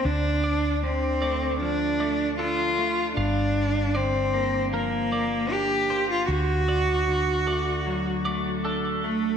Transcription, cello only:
X:1
M:4/4
L:1/16
Q:1/4=77
K:Dphr
V:1 name="Cello"
D4 C4 D4 F4 | D4 C4 B,4 G3 F | ^F12 z2 A,2 |]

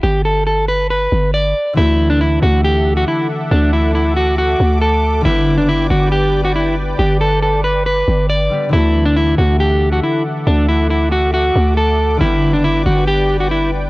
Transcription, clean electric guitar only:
X:1
M:4/4
L:1/16
Q:1/4=138
K:D
V:1 name="Clean electric guitar"
G2 A2 A2 B2 B4 d4 | E3 D E2 F2 G3 F E2 z2 | D2 E2 E2 F2 F4 A4 | E3 D E2 F2 G3 F E2 z2 |
G2 A2 A2 B2 B4 d4 | E3 D E2 F2 G3 F E2 z2 | D2 E2 E2 F2 F4 A4 | E3 D E2 F2 G3 F E2 z2 |]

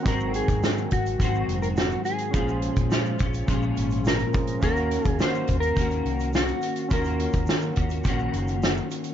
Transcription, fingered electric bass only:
X:1
M:4/4
L:1/16
Q:1/4=105
K:Ebdor
V:1 name="Fingered electric bass" clef=bass
A,,,3 A,,, A,,2 A,,,2 A,,,2 F,,,4 z2 | B,,,3 B,,, B,,2 B,,,2 B,,,2 A,,,4 z2 | E,,3 E,, E,2 E,,2 E,,2 C,,4 z2 | E,,3 E,, E,2 E,,2 B,,,2 G,,,4 z2 |]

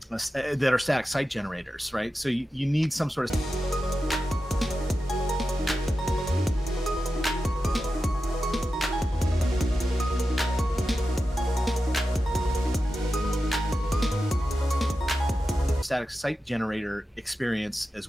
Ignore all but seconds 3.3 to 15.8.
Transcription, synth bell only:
X:1
M:4/4
L:1/16
Q:"Swing 16ths" 1/4=153
K:F#
V:1 name="Synth bell"
z4 d' z3 a z c' z4 z | z2 g z a z6 a a a z2 | z4 d' z3 a z c' z d'4 | c' z3 c' c' z a a g4 z3 |
z4 d' z3 a z c' z4 z | z2 g z a z6 a a a z2 | z4 d' z3 a z c' z d'4 | c' z3 c' c' z a a g4 z3 |]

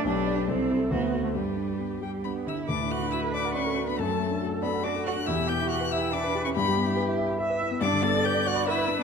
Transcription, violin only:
X:1
M:3/4
L:1/16
Q:1/4=140
K:G
V:1 name="Violin"
B4 c4 c4 | B6 g2 b2 e'2 | [K:D] d'2 f'2 e'2 d'2 c'3 b | a4 z2 b2 d'2 f'2 |
e'2 g'2 f'2 e'2 d'3 c' | b4 z8 | [K:G] d'2 a'2 g'2 f'2 e'3 z |]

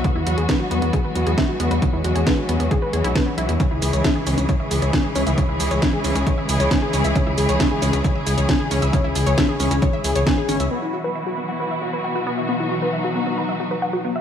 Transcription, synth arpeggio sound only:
X:1
M:4/4
L:1/16
Q:1/4=135
K:C#m
V:1 name="Synth arpeggio sound"
B, E F G B F B, B, G B F G e F B, B | B, E F G B F B, B, G B G E B, B, E E | C E G c e G C C c e G c g G C e | C E G c e G C C c e G c g G C e |
C E G c e G C C c e G c g G C e | C E G c e G C C c e G c g G C e | B, E F B e F B, B, B e F B f F B, e | B, E F B e F B, B, B e F B f F B, e |]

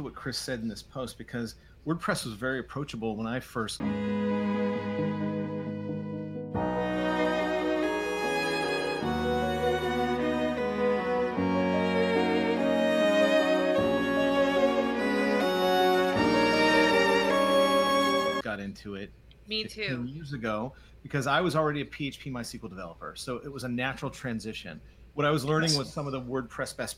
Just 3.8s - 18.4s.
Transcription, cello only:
X:1
M:3/4
L:1/8
Q:1/4=76
K:G#m
V:1 name="Cello"
G,4 z2 | [K:B] D3 G3 | F3 D B,2 | A,3 D3 |
C3 B, F2 | [K:D#phr] A3 c3 |]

